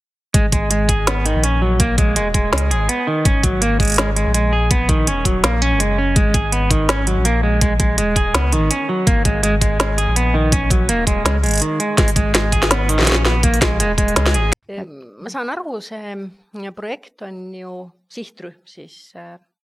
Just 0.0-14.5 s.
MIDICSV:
0, 0, Header, 1, 4, 480
1, 0, Start_track
1, 0, Key_signature, 5, "minor"
1, 0, Tempo, 363636
1, 453, Time_signature, 4, 2, 24, 8
1, 19186, End_track
2, 0, Start_track
2, 0, Title_t, "Clean electric guitar"
2, 0, Program_c, 0, 27
2, 453, Note_on_c, 0, 56, 93
2, 599, Note_off_c, 0, 56, 0
2, 698, Note_on_c, 0, 56, 69
2, 914, Note_off_c, 0, 56, 0
2, 937, Note_on_c, 0, 56, 68
2, 1164, Note_off_c, 0, 56, 0
2, 1176, Note_on_c, 0, 68, 68
2, 1392, Note_off_c, 0, 68, 0
2, 1420, Note_on_c, 0, 59, 76
2, 1646, Note_off_c, 0, 59, 0
2, 1657, Note_on_c, 0, 51, 95
2, 1884, Note_off_c, 0, 51, 0
2, 1898, Note_on_c, 0, 61, 72
2, 2113, Note_off_c, 0, 61, 0
2, 2135, Note_on_c, 0, 54, 70
2, 2363, Note_off_c, 0, 54, 0
2, 2375, Note_on_c, 0, 58, 98
2, 2592, Note_off_c, 0, 58, 0
2, 2615, Note_on_c, 0, 56, 73
2, 2832, Note_off_c, 0, 56, 0
2, 2853, Note_on_c, 0, 56, 94
2, 2999, Note_off_c, 0, 56, 0
2, 3092, Note_on_c, 0, 56, 70
2, 3311, Note_off_c, 0, 56, 0
2, 3333, Note_on_c, 0, 56, 78
2, 3562, Note_off_c, 0, 56, 0
2, 3574, Note_on_c, 0, 68, 72
2, 3791, Note_off_c, 0, 68, 0
2, 3811, Note_on_c, 0, 59, 77
2, 4041, Note_off_c, 0, 59, 0
2, 4053, Note_on_c, 0, 51, 92
2, 4282, Note_off_c, 0, 51, 0
2, 4296, Note_on_c, 0, 61, 81
2, 4513, Note_off_c, 0, 61, 0
2, 4532, Note_on_c, 0, 54, 74
2, 4762, Note_off_c, 0, 54, 0
2, 4771, Note_on_c, 0, 58, 94
2, 4990, Note_off_c, 0, 58, 0
2, 5011, Note_on_c, 0, 56, 72
2, 5230, Note_off_c, 0, 56, 0
2, 5253, Note_on_c, 0, 56, 101
2, 5399, Note_off_c, 0, 56, 0
2, 5495, Note_on_c, 0, 56, 75
2, 5712, Note_off_c, 0, 56, 0
2, 5732, Note_on_c, 0, 56, 75
2, 5961, Note_off_c, 0, 56, 0
2, 5973, Note_on_c, 0, 68, 70
2, 6191, Note_off_c, 0, 68, 0
2, 6216, Note_on_c, 0, 59, 79
2, 6444, Note_off_c, 0, 59, 0
2, 6453, Note_on_c, 0, 51, 98
2, 6682, Note_off_c, 0, 51, 0
2, 6697, Note_on_c, 0, 61, 74
2, 6913, Note_off_c, 0, 61, 0
2, 6938, Note_on_c, 0, 54, 72
2, 7165, Note_off_c, 0, 54, 0
2, 7175, Note_on_c, 0, 58, 97
2, 7392, Note_off_c, 0, 58, 0
2, 7414, Note_on_c, 0, 61, 96
2, 7643, Note_off_c, 0, 61, 0
2, 7653, Note_on_c, 0, 56, 70
2, 7882, Note_off_c, 0, 56, 0
2, 7899, Note_on_c, 0, 61, 70
2, 8114, Note_off_c, 0, 61, 0
2, 8132, Note_on_c, 0, 56, 79
2, 8361, Note_off_c, 0, 56, 0
2, 8373, Note_on_c, 0, 68, 67
2, 8591, Note_off_c, 0, 68, 0
2, 8611, Note_on_c, 0, 59, 69
2, 8841, Note_off_c, 0, 59, 0
2, 8850, Note_on_c, 0, 51, 92
2, 9081, Note_off_c, 0, 51, 0
2, 9093, Note_on_c, 0, 61, 82
2, 9311, Note_off_c, 0, 61, 0
2, 9334, Note_on_c, 0, 54, 70
2, 9562, Note_off_c, 0, 54, 0
2, 9571, Note_on_c, 0, 58, 97
2, 9790, Note_off_c, 0, 58, 0
2, 9811, Note_on_c, 0, 56, 72
2, 10030, Note_off_c, 0, 56, 0
2, 10052, Note_on_c, 0, 56, 96
2, 10198, Note_off_c, 0, 56, 0
2, 10293, Note_on_c, 0, 56, 73
2, 10511, Note_off_c, 0, 56, 0
2, 10534, Note_on_c, 0, 56, 75
2, 10763, Note_off_c, 0, 56, 0
2, 10773, Note_on_c, 0, 68, 70
2, 10991, Note_off_c, 0, 68, 0
2, 11013, Note_on_c, 0, 59, 84
2, 11242, Note_off_c, 0, 59, 0
2, 11254, Note_on_c, 0, 51, 95
2, 11483, Note_off_c, 0, 51, 0
2, 11492, Note_on_c, 0, 61, 72
2, 11711, Note_off_c, 0, 61, 0
2, 11733, Note_on_c, 0, 54, 74
2, 11962, Note_off_c, 0, 54, 0
2, 11968, Note_on_c, 0, 58, 96
2, 12189, Note_off_c, 0, 58, 0
2, 12211, Note_on_c, 0, 56, 71
2, 12430, Note_off_c, 0, 56, 0
2, 12449, Note_on_c, 0, 56, 97
2, 12597, Note_off_c, 0, 56, 0
2, 12689, Note_on_c, 0, 56, 70
2, 12909, Note_off_c, 0, 56, 0
2, 13173, Note_on_c, 0, 68, 77
2, 13391, Note_off_c, 0, 68, 0
2, 13414, Note_on_c, 0, 59, 74
2, 13643, Note_off_c, 0, 59, 0
2, 13651, Note_on_c, 0, 51, 101
2, 13881, Note_off_c, 0, 51, 0
2, 13893, Note_on_c, 0, 61, 80
2, 14111, Note_off_c, 0, 61, 0
2, 14131, Note_on_c, 0, 54, 73
2, 14361, Note_off_c, 0, 54, 0
2, 14374, Note_on_c, 0, 58, 96
2, 14592, Note_off_c, 0, 58, 0
2, 14611, Note_on_c, 0, 56, 70
2, 14830, Note_off_c, 0, 56, 0
2, 14851, Note_on_c, 0, 56, 97
2, 14998, Note_off_c, 0, 56, 0
2, 15092, Note_on_c, 0, 56, 72
2, 15311, Note_off_c, 0, 56, 0
2, 15330, Note_on_c, 0, 51, 70
2, 15550, Note_off_c, 0, 51, 0
2, 15574, Note_on_c, 0, 56, 71
2, 15791, Note_off_c, 0, 56, 0
2, 15812, Note_on_c, 0, 56, 101
2, 15958, Note_off_c, 0, 56, 0
2, 16052, Note_on_c, 0, 56, 74
2, 16271, Note_off_c, 0, 56, 0
2, 16292, Note_on_c, 0, 56, 71
2, 16522, Note_off_c, 0, 56, 0
2, 16533, Note_on_c, 0, 68, 74
2, 16751, Note_off_c, 0, 68, 0
2, 16778, Note_on_c, 0, 59, 83
2, 17004, Note_off_c, 0, 59, 0
2, 17017, Note_on_c, 0, 51, 98
2, 17244, Note_off_c, 0, 51, 0
2, 17257, Note_on_c, 0, 61, 73
2, 17473, Note_off_c, 0, 61, 0
2, 17495, Note_on_c, 0, 59, 71
2, 17712, Note_off_c, 0, 59, 0
2, 17733, Note_on_c, 0, 58, 96
2, 17951, Note_off_c, 0, 58, 0
2, 17975, Note_on_c, 0, 56, 71
2, 18192, Note_off_c, 0, 56, 0
2, 18214, Note_on_c, 0, 56, 99
2, 18359, Note_off_c, 0, 56, 0
2, 18451, Note_on_c, 0, 56, 75
2, 18670, Note_off_c, 0, 56, 0
2, 18695, Note_on_c, 0, 56, 83
2, 18923, Note_off_c, 0, 56, 0
2, 18936, Note_on_c, 0, 68, 78
2, 19153, Note_off_c, 0, 68, 0
2, 19186, End_track
3, 0, Start_track
3, 0, Title_t, "Sub bass"
3, 0, Program_c, 1, 38
3, 451, Note_on_c, 1, 32, 98
3, 1766, Note_off_c, 1, 32, 0
3, 1783, Note_on_c, 1, 34, 80
3, 2853, Note_on_c, 1, 27, 98
3, 2872, Note_off_c, 1, 34, 0
3, 3319, Note_off_c, 1, 27, 0
3, 3332, Note_on_c, 1, 37, 83
3, 3571, Note_on_c, 1, 32, 92
3, 3591, Note_off_c, 1, 37, 0
3, 3794, Note_off_c, 1, 32, 0
3, 4293, Note_on_c, 1, 32, 100
3, 5607, Note_off_c, 1, 32, 0
3, 5628, Note_on_c, 1, 34, 77
3, 6696, Note_on_c, 1, 27, 94
3, 6716, Note_off_c, 1, 34, 0
3, 7160, Note_off_c, 1, 27, 0
3, 7174, Note_on_c, 1, 34, 85
3, 7542, Note_on_c, 1, 30, 103
3, 7561, Note_off_c, 1, 34, 0
3, 8118, Note_off_c, 1, 30, 0
3, 8130, Note_on_c, 1, 32, 101
3, 9446, Note_off_c, 1, 32, 0
3, 9459, Note_on_c, 1, 34, 81
3, 10529, Note_on_c, 1, 27, 99
3, 10549, Note_off_c, 1, 34, 0
3, 10997, Note_off_c, 1, 27, 0
3, 11007, Note_on_c, 1, 37, 83
3, 11248, Note_on_c, 1, 32, 88
3, 11268, Note_off_c, 1, 37, 0
3, 11473, Note_off_c, 1, 32, 0
3, 11971, Note_on_c, 1, 32, 99
3, 13286, Note_off_c, 1, 32, 0
3, 13301, Note_on_c, 1, 34, 78
3, 14370, Note_on_c, 1, 27, 91
3, 14390, Note_off_c, 1, 34, 0
3, 14837, Note_off_c, 1, 27, 0
3, 14847, Note_on_c, 1, 37, 83
3, 15089, Note_on_c, 1, 32, 91
3, 15109, Note_off_c, 1, 37, 0
3, 15314, Note_off_c, 1, 32, 0
3, 15812, Note_on_c, 1, 32, 98
3, 17127, Note_off_c, 1, 32, 0
3, 17137, Note_on_c, 1, 34, 82
3, 18209, Note_on_c, 1, 27, 94
3, 18228, Note_off_c, 1, 34, 0
3, 18677, Note_off_c, 1, 27, 0
3, 18690, Note_on_c, 1, 37, 84
3, 18926, Note_on_c, 1, 32, 94
3, 18946, Note_off_c, 1, 37, 0
3, 19152, Note_off_c, 1, 32, 0
3, 19186, End_track
4, 0, Start_track
4, 0, Title_t, "Drums"
4, 451, Note_on_c, 9, 36, 111
4, 453, Note_on_c, 9, 42, 77
4, 583, Note_off_c, 9, 36, 0
4, 585, Note_off_c, 9, 42, 0
4, 692, Note_on_c, 9, 36, 97
4, 693, Note_on_c, 9, 42, 61
4, 824, Note_off_c, 9, 36, 0
4, 825, Note_off_c, 9, 42, 0
4, 932, Note_on_c, 9, 42, 81
4, 1064, Note_off_c, 9, 42, 0
4, 1172, Note_on_c, 9, 36, 59
4, 1175, Note_on_c, 9, 42, 61
4, 1304, Note_off_c, 9, 36, 0
4, 1307, Note_off_c, 9, 42, 0
4, 1415, Note_on_c, 9, 38, 109
4, 1415, Note_on_c, 9, 42, 75
4, 1547, Note_off_c, 9, 38, 0
4, 1547, Note_off_c, 9, 42, 0
4, 1658, Note_on_c, 9, 42, 62
4, 1790, Note_off_c, 9, 42, 0
4, 1895, Note_on_c, 9, 42, 80
4, 2027, Note_off_c, 9, 42, 0
4, 2373, Note_on_c, 9, 36, 116
4, 2375, Note_on_c, 9, 42, 76
4, 2505, Note_off_c, 9, 36, 0
4, 2507, Note_off_c, 9, 42, 0
4, 2612, Note_on_c, 9, 36, 103
4, 2615, Note_on_c, 9, 42, 65
4, 2744, Note_off_c, 9, 36, 0
4, 2747, Note_off_c, 9, 42, 0
4, 2853, Note_on_c, 9, 42, 78
4, 2985, Note_off_c, 9, 42, 0
4, 3093, Note_on_c, 9, 36, 60
4, 3096, Note_on_c, 9, 42, 61
4, 3225, Note_off_c, 9, 36, 0
4, 3228, Note_off_c, 9, 42, 0
4, 3334, Note_on_c, 9, 38, 116
4, 3402, Note_on_c, 9, 42, 76
4, 3466, Note_off_c, 9, 38, 0
4, 3534, Note_off_c, 9, 42, 0
4, 3580, Note_on_c, 9, 42, 65
4, 3712, Note_off_c, 9, 42, 0
4, 3817, Note_on_c, 9, 42, 83
4, 3949, Note_off_c, 9, 42, 0
4, 4293, Note_on_c, 9, 36, 120
4, 4296, Note_on_c, 9, 42, 73
4, 4425, Note_off_c, 9, 36, 0
4, 4428, Note_off_c, 9, 42, 0
4, 4534, Note_on_c, 9, 36, 104
4, 4538, Note_on_c, 9, 42, 61
4, 4666, Note_off_c, 9, 36, 0
4, 4670, Note_off_c, 9, 42, 0
4, 4776, Note_on_c, 9, 42, 80
4, 4908, Note_off_c, 9, 42, 0
4, 5014, Note_on_c, 9, 36, 58
4, 5019, Note_on_c, 9, 42, 28
4, 5050, Note_off_c, 9, 42, 0
4, 5050, Note_on_c, 9, 42, 31
4, 5081, Note_off_c, 9, 42, 0
4, 5081, Note_on_c, 9, 42, 36
4, 5116, Note_off_c, 9, 42, 0
4, 5116, Note_on_c, 9, 42, 39
4, 5144, Note_off_c, 9, 42, 0
4, 5144, Note_on_c, 9, 42, 46
4, 5146, Note_off_c, 9, 36, 0
4, 5174, Note_off_c, 9, 42, 0
4, 5174, Note_on_c, 9, 42, 51
4, 5203, Note_off_c, 9, 42, 0
4, 5203, Note_on_c, 9, 42, 55
4, 5228, Note_off_c, 9, 42, 0
4, 5228, Note_on_c, 9, 42, 57
4, 5257, Note_off_c, 9, 42, 0
4, 5257, Note_on_c, 9, 38, 116
4, 5257, Note_on_c, 9, 42, 75
4, 5389, Note_off_c, 9, 38, 0
4, 5389, Note_off_c, 9, 42, 0
4, 5498, Note_on_c, 9, 42, 64
4, 5630, Note_off_c, 9, 42, 0
4, 5735, Note_on_c, 9, 42, 77
4, 5867, Note_off_c, 9, 42, 0
4, 6213, Note_on_c, 9, 36, 117
4, 6215, Note_on_c, 9, 42, 73
4, 6345, Note_off_c, 9, 36, 0
4, 6347, Note_off_c, 9, 42, 0
4, 6453, Note_on_c, 9, 36, 97
4, 6454, Note_on_c, 9, 42, 58
4, 6585, Note_off_c, 9, 36, 0
4, 6586, Note_off_c, 9, 42, 0
4, 6696, Note_on_c, 9, 42, 73
4, 6828, Note_off_c, 9, 42, 0
4, 6933, Note_on_c, 9, 36, 62
4, 6936, Note_on_c, 9, 42, 59
4, 7065, Note_off_c, 9, 36, 0
4, 7068, Note_off_c, 9, 42, 0
4, 7177, Note_on_c, 9, 38, 116
4, 7177, Note_on_c, 9, 42, 75
4, 7309, Note_off_c, 9, 38, 0
4, 7309, Note_off_c, 9, 42, 0
4, 7417, Note_on_c, 9, 42, 60
4, 7549, Note_off_c, 9, 42, 0
4, 7657, Note_on_c, 9, 42, 73
4, 7789, Note_off_c, 9, 42, 0
4, 8131, Note_on_c, 9, 36, 113
4, 8133, Note_on_c, 9, 42, 72
4, 8263, Note_off_c, 9, 36, 0
4, 8265, Note_off_c, 9, 42, 0
4, 8371, Note_on_c, 9, 36, 99
4, 8375, Note_on_c, 9, 42, 55
4, 8503, Note_off_c, 9, 36, 0
4, 8507, Note_off_c, 9, 42, 0
4, 8613, Note_on_c, 9, 42, 74
4, 8745, Note_off_c, 9, 42, 0
4, 8851, Note_on_c, 9, 36, 58
4, 8853, Note_on_c, 9, 42, 57
4, 8983, Note_off_c, 9, 36, 0
4, 8985, Note_off_c, 9, 42, 0
4, 9094, Note_on_c, 9, 38, 117
4, 9094, Note_on_c, 9, 42, 70
4, 9226, Note_off_c, 9, 38, 0
4, 9226, Note_off_c, 9, 42, 0
4, 9332, Note_on_c, 9, 42, 59
4, 9464, Note_off_c, 9, 42, 0
4, 9571, Note_on_c, 9, 42, 74
4, 9703, Note_off_c, 9, 42, 0
4, 10051, Note_on_c, 9, 36, 110
4, 10051, Note_on_c, 9, 42, 75
4, 10183, Note_off_c, 9, 36, 0
4, 10183, Note_off_c, 9, 42, 0
4, 10291, Note_on_c, 9, 36, 92
4, 10291, Note_on_c, 9, 42, 58
4, 10423, Note_off_c, 9, 36, 0
4, 10423, Note_off_c, 9, 42, 0
4, 10533, Note_on_c, 9, 42, 75
4, 10665, Note_off_c, 9, 42, 0
4, 10770, Note_on_c, 9, 36, 56
4, 10776, Note_on_c, 9, 42, 57
4, 10902, Note_off_c, 9, 36, 0
4, 10908, Note_off_c, 9, 42, 0
4, 11015, Note_on_c, 9, 38, 112
4, 11015, Note_on_c, 9, 42, 72
4, 11147, Note_off_c, 9, 38, 0
4, 11147, Note_off_c, 9, 42, 0
4, 11253, Note_on_c, 9, 42, 58
4, 11385, Note_off_c, 9, 42, 0
4, 11492, Note_on_c, 9, 42, 75
4, 11624, Note_off_c, 9, 42, 0
4, 11971, Note_on_c, 9, 36, 110
4, 11975, Note_on_c, 9, 42, 72
4, 12103, Note_off_c, 9, 36, 0
4, 12107, Note_off_c, 9, 42, 0
4, 12211, Note_on_c, 9, 36, 91
4, 12213, Note_on_c, 9, 42, 58
4, 12343, Note_off_c, 9, 36, 0
4, 12345, Note_off_c, 9, 42, 0
4, 12454, Note_on_c, 9, 42, 75
4, 12586, Note_off_c, 9, 42, 0
4, 12691, Note_on_c, 9, 36, 58
4, 12693, Note_on_c, 9, 42, 59
4, 12823, Note_off_c, 9, 36, 0
4, 12825, Note_off_c, 9, 42, 0
4, 12934, Note_on_c, 9, 38, 109
4, 12934, Note_on_c, 9, 42, 77
4, 13066, Note_off_c, 9, 38, 0
4, 13066, Note_off_c, 9, 42, 0
4, 13175, Note_on_c, 9, 42, 62
4, 13307, Note_off_c, 9, 42, 0
4, 13416, Note_on_c, 9, 42, 73
4, 13548, Note_off_c, 9, 42, 0
4, 13890, Note_on_c, 9, 36, 106
4, 13894, Note_on_c, 9, 42, 72
4, 14022, Note_off_c, 9, 36, 0
4, 14026, Note_off_c, 9, 42, 0
4, 14130, Note_on_c, 9, 36, 95
4, 14136, Note_on_c, 9, 42, 62
4, 14262, Note_off_c, 9, 36, 0
4, 14268, Note_off_c, 9, 42, 0
4, 14373, Note_on_c, 9, 42, 80
4, 14505, Note_off_c, 9, 42, 0
4, 14610, Note_on_c, 9, 36, 55
4, 14616, Note_on_c, 9, 42, 60
4, 14742, Note_off_c, 9, 36, 0
4, 14748, Note_off_c, 9, 42, 0
4, 14858, Note_on_c, 9, 38, 111
4, 14858, Note_on_c, 9, 42, 75
4, 14990, Note_off_c, 9, 38, 0
4, 14990, Note_off_c, 9, 42, 0
4, 15095, Note_on_c, 9, 42, 28
4, 15128, Note_off_c, 9, 42, 0
4, 15128, Note_on_c, 9, 42, 31
4, 15161, Note_off_c, 9, 42, 0
4, 15161, Note_on_c, 9, 42, 35
4, 15191, Note_off_c, 9, 42, 0
4, 15191, Note_on_c, 9, 42, 38
4, 15228, Note_off_c, 9, 42, 0
4, 15228, Note_on_c, 9, 42, 46
4, 15252, Note_off_c, 9, 42, 0
4, 15252, Note_on_c, 9, 42, 52
4, 15280, Note_off_c, 9, 42, 0
4, 15280, Note_on_c, 9, 42, 55
4, 15308, Note_off_c, 9, 42, 0
4, 15308, Note_on_c, 9, 42, 60
4, 15334, Note_off_c, 9, 42, 0
4, 15334, Note_on_c, 9, 42, 77
4, 15466, Note_off_c, 9, 42, 0
4, 15575, Note_on_c, 9, 42, 38
4, 15707, Note_off_c, 9, 42, 0
4, 15812, Note_on_c, 9, 36, 114
4, 15814, Note_on_c, 9, 40, 53
4, 15814, Note_on_c, 9, 42, 80
4, 15944, Note_off_c, 9, 36, 0
4, 15944, Note_on_c, 9, 46, 62
4, 15946, Note_off_c, 9, 40, 0
4, 15946, Note_off_c, 9, 42, 0
4, 16051, Note_on_c, 9, 36, 105
4, 16056, Note_on_c, 9, 42, 62
4, 16076, Note_off_c, 9, 46, 0
4, 16183, Note_off_c, 9, 36, 0
4, 16188, Note_off_c, 9, 42, 0
4, 16296, Note_on_c, 9, 40, 83
4, 16296, Note_on_c, 9, 42, 81
4, 16428, Note_off_c, 9, 40, 0
4, 16428, Note_off_c, 9, 42, 0
4, 16531, Note_on_c, 9, 36, 59
4, 16534, Note_on_c, 9, 42, 61
4, 16663, Note_off_c, 9, 36, 0
4, 16665, Note_on_c, 9, 40, 54
4, 16665, Note_on_c, 9, 46, 36
4, 16666, Note_off_c, 9, 42, 0
4, 16774, Note_on_c, 9, 38, 112
4, 16774, Note_on_c, 9, 42, 75
4, 16797, Note_off_c, 9, 40, 0
4, 16797, Note_off_c, 9, 46, 0
4, 16906, Note_off_c, 9, 38, 0
4, 16906, Note_off_c, 9, 42, 0
4, 17016, Note_on_c, 9, 46, 64
4, 17142, Note_on_c, 9, 40, 37
4, 17148, Note_off_c, 9, 46, 0
4, 17169, Note_off_c, 9, 40, 0
4, 17169, Note_on_c, 9, 40, 44
4, 17197, Note_off_c, 9, 40, 0
4, 17197, Note_on_c, 9, 40, 48
4, 17224, Note_off_c, 9, 40, 0
4, 17224, Note_on_c, 9, 40, 51
4, 17253, Note_off_c, 9, 40, 0
4, 17253, Note_on_c, 9, 40, 57
4, 17253, Note_on_c, 9, 42, 81
4, 17285, Note_off_c, 9, 40, 0
4, 17285, Note_on_c, 9, 40, 61
4, 17317, Note_off_c, 9, 40, 0
4, 17317, Note_on_c, 9, 40, 69
4, 17350, Note_off_c, 9, 40, 0
4, 17350, Note_on_c, 9, 40, 70
4, 17385, Note_off_c, 9, 42, 0
4, 17482, Note_off_c, 9, 40, 0
4, 17494, Note_on_c, 9, 40, 56
4, 17626, Note_off_c, 9, 40, 0
4, 17731, Note_on_c, 9, 36, 118
4, 17736, Note_on_c, 9, 42, 82
4, 17863, Note_off_c, 9, 36, 0
4, 17868, Note_off_c, 9, 42, 0
4, 17868, Note_on_c, 9, 46, 60
4, 17971, Note_on_c, 9, 36, 103
4, 17974, Note_on_c, 9, 40, 79
4, 17974, Note_on_c, 9, 42, 62
4, 18000, Note_off_c, 9, 46, 0
4, 18103, Note_off_c, 9, 36, 0
4, 18106, Note_off_c, 9, 40, 0
4, 18106, Note_off_c, 9, 42, 0
4, 18217, Note_on_c, 9, 42, 80
4, 18349, Note_off_c, 9, 42, 0
4, 18451, Note_on_c, 9, 36, 58
4, 18457, Note_on_c, 9, 42, 64
4, 18583, Note_off_c, 9, 36, 0
4, 18588, Note_on_c, 9, 46, 35
4, 18589, Note_off_c, 9, 42, 0
4, 18694, Note_on_c, 9, 38, 113
4, 18694, Note_on_c, 9, 42, 81
4, 18720, Note_off_c, 9, 46, 0
4, 18826, Note_off_c, 9, 38, 0
4, 18826, Note_off_c, 9, 42, 0
4, 18827, Note_on_c, 9, 40, 74
4, 18933, Note_on_c, 9, 42, 67
4, 18959, Note_off_c, 9, 40, 0
4, 19065, Note_off_c, 9, 42, 0
4, 19186, End_track
0, 0, End_of_file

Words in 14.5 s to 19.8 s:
ma saan aru, see projekt on ju sihtrühm siis äh,